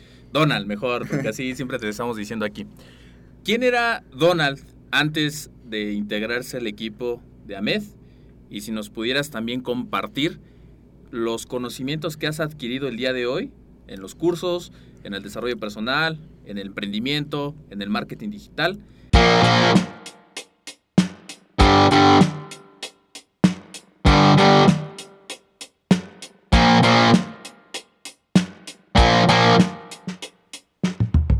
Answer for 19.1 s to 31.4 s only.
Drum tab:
HH |x-x-x-x-x-x-x-x-|x-x-x-x-x-x-x-x-|x-x-x-x-x-x-x-x-|x-x-x-x-x-x-x-x-|
SD |----o-------o---|----o-------o---|----o-------o---|----o-------o---|
T1 |----------------|----------------|----------------|----------------|
T2 |----------------|----------------|----------------|----------------|
FT |----------------|----------------|----------------|----------------|
BD |o---------------|o---------------|o---------------|o---------------|

HH |x-x-x-x-x-x-----|
SD |----o--o----o---|
T1 |-------------o--|
T2 |--------------o-|
FT |---------------o|
BD |o---------------|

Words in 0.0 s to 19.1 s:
Donald, mejor, porque así siempre te estamos diciendo aquí. ¿Quién era Donald antes de integrarse al equipo de AMED? Y si nos pudieras también compartir los conocimientos que has adquirido el día de hoy en los cursos, en el desarrollo personal, en el emprendimiento, en el marketing digital.